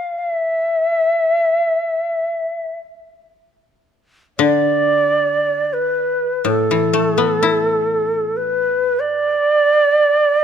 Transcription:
Already playing: F5
0.18 F5
0.30 E5
4.38 D3 D5
5.73 B4
6.45 A2 A4
6.71 E3
6.93 A3
7.18 B3
7.43 E4
8.36 B4
8.99 D5

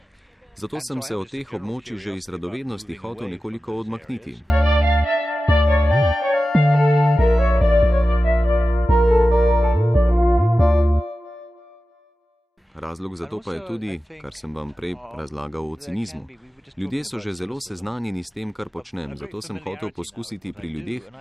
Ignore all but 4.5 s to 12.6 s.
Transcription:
Already playing: D2 D4 D5 F5 A5
4.53 C#5
4.63 D5
4.84 F5
5.06 E5
5.48 D2 D5
5.70 C#5
5.91 D3 D5 G5
6.02 D2
6.23 C#5
6.34 F5
6.55 D3 F5
6.76 A4
7.19 A#1 F4 A#4 E5
7.40 C#5
7.61 A1 D5
7.83 A#1
7.94 C#5
8.04 D5
8.25 E5
8.46 D5
8.89 A#1 A#4
9.10 A4
9.31 A#4 D5
9.63 A4
9.74 A#2
9.95 A#1 D5
10.16 F4
10.38 A#2
10.59 D2 D4 F4 D5 F5 A5

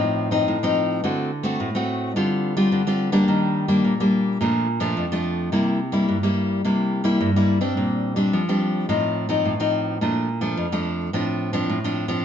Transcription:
Already playing: A2 F3 C4 D#4
0.31 F3 C4 D#4
0.48 A2
0.63 F3 C4 D#4
1.04 D3 A3 C4 F#4
1.43 A3 C4 F#4
1.60 A2
1.75 A3 C4 F#4
2.16 D3 G3 C4 F4
2.57 G3 C4 F4
2.72 D3
2.87 G3 C4 F4
3.12 G3 A#3 D4
3.28 D#3
3.68 G3 A#3 D4
3.84 A#2
4.00 G3 A#3 D4
4.41 A#2 F3 A3 D4
4.80 F3 A3 D4
4.97 F2
5.12 F3 A3 D4
5.52 C3 G3 A#3 E4
5.92 G3 A#3 E4
6.09 G2
6.23 G3 A#3 E4
6.65 C3 G3 A#3 E4
7.04 G3 A#3 E4
7.21 G2
7.36 G3 A#3 E4
7.61 G3 C4 D4
7.77 A#2
8.16 G3 C4 D4
8.33 F3
8.49 G3 C4 D4
8.89 A2 F3 C4 D#4
9.29 F3 C4 D#4
9.45 A2
9.60 F3 C4 D#4
10.01 A#2 F3 A3 D4
10.41 F3 A3 D4
10.57 F2
10.72 F3 A3 D4
11.13 A2 F3 C4 D4
11.53 F3 C4 D4
11.69 A2
11.84 F3 C4 D4
12.08 F3 C4 D4

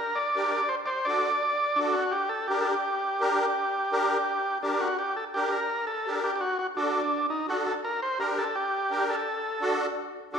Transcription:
Already playing: A#4
0.15 D5
0.35 D4 G4 A#4
0.52 D5
0.69 C5
0.86 C5 D5
1.05 D4 F#4 A4 D5
1.76 D4 F#4 A4
1.93 F#4
2.12 G4
2.29 A4
2.48 D4 G4 A#4
2.61 A4
2.65 G4
3.20 D4 G4 A#4
3.92 D4 G4 A#4
4.62 D4 G4 A#4
4.80 F#4
4.99 G4
5.16 A4
5.34 D4 G4 A#4
5.52 A#4
5.87 A4
6.06 D4 G4 A#4
6.24 G4
6.36 G4
6.41 F#4
6.59 F#4
6.76 D4 F#4 A4
7.30 D#4
7.48 D4 F#4 A4
7.67 A4
7.85 A#4
8.02 C5
8.19 D4 G4 A#4
8.38 A4
8.55 G4
8.90 D4 G4 A#4
9.10 A4
9.60 D4 F#4 A4
10.33 D4 F#4 A4

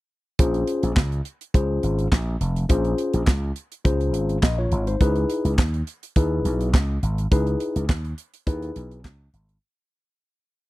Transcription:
0.39 A#1 C#4 F4 G#4 C5, kick, closed hi-hat
0.54 closed hi-hat
0.67 closed hi-hat
0.83 A#1, closed hi-hat
0.96 C#2, kick, snare, clap
1.12 closed hi-hat
1.25 closed hi-hat
1.41 closed hi-hat
1.54 C#2 C#4 F4 G#4 C5, kick, closed hi-hat
1.83 G#1, closed hi-hat
1.99 closed hi-hat
2.12 A#1, kick, snare, clap
2.40 F1, closed hi-hat
2.56 closed hi-hat
2.69 A#1 C#4 F4 G#4 C5, kick, closed hi-hat
2.85 closed hi-hat
2.98 closed hi-hat
3.13 A#1, closed hi-hat
3.27 C#2, kick, snare, clap
3.56 closed hi-hat
3.72 closed hi-hat
3.85 C#2 C#4 F4 G#4 C5, kick, closed hi-hat
4.01 closed hi-hat
4.14 G#1, closed hi-hat
4.29 closed hi-hat
4.43 A#1 D#5, kick, snare, clap
4.58 F4 C#5
4.71 G#1, closed hi-hat
4.87 D#4 C5, closed hi-hat
5.01 C#2 D#4 E4 G#4 B4, kick, closed hi-hat
5.16 closed hi-hat
5.30 closed hi-hat
5.45 C#2, closed hi-hat
5.58 D#2, kick, snare, clap
5.74 closed hi-hat
5.87 closed hi-hat
6.03 closed hi-hat
6.16 D#2 D#4 E4 G#4 B4, kick, closed hi-hat
6.45 B1, closed hi-hat
6.61 closed hi-hat
6.74 C#2, kick, snare, clap
7.03 G#1, closed hi-hat
7.18 closed hi-hat
7.31 C#2 D#4 E4 G#4 B4, kick, closed hi-hat
7.47 closed hi-hat
7.60 closed hi-hat
7.76 C#2, closed hi-hat
7.89 D#2, kick, snare, clap
8.05 closed hi-hat
8.18 closed hi-hat
8.34 closed hi-hat
8.47 D#2 D#4 E4 G#4 B4, kick, closed hi-hat
8.62 closed hi-hat
8.76 B1, closed hi-hat
8.91 closed hi-hat
9.04 C#2, kick, snare, clap
9.33 G#1, closed hi-hat
9.49 closed hi-hat

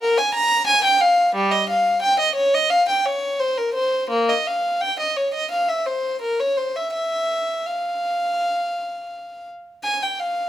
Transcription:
0.00 A#4
0.18 G#5
0.34 A#5
0.67 G#5
0.84 G5
1.01 F5
1.35 G3
1.51 D#5
1.70 F5
2.02 G5
2.20 D#5
2.35 C#5
2.54 D#5
2.70 F5
2.89 G5
3.06 C#5
3.40 C5
3.58 A#4
3.74 C5
4.10 A#3
4.29 D#5
4.47 F5
4.81 G5
5.00 D#5
5.16 C#5
5.34 D#5
5.51 F5
5.69 E5
5.86 C5
6.22 A#4
6.40 C#5
6.57 C5
6.76 E5
6.93 E5
7.67 F5
9.84 G#5
10.03 G5
10.20 F5

